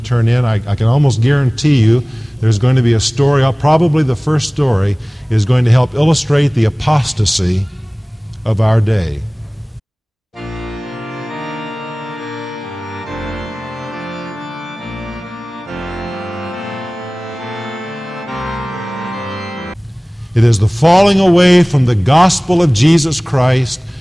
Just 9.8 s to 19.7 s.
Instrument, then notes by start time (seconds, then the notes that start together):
pipe organ
10.36 A#1 A#2 A#3 D4 F4
10.82 C3
11.29 D#3 A#4
11.74 D3
12.17 A#2 A#4
12.62 G2
13.06 F1 F2 A3 D4 C5
13.49 C3
13.92 F3 D5
14.35 D3
14.79 A#1 A#2 A#3 D4
15.23 A#3
15.67 F1 F2 A3 C4 F4
16.10 G2
16.53 A#2 A4
16.96 A2
17.39 A#2 A4
17.83 D3
18.27 C2 C3 G3 C4 A#4
18.70 A2
19.12 G2 C5
19.54 E2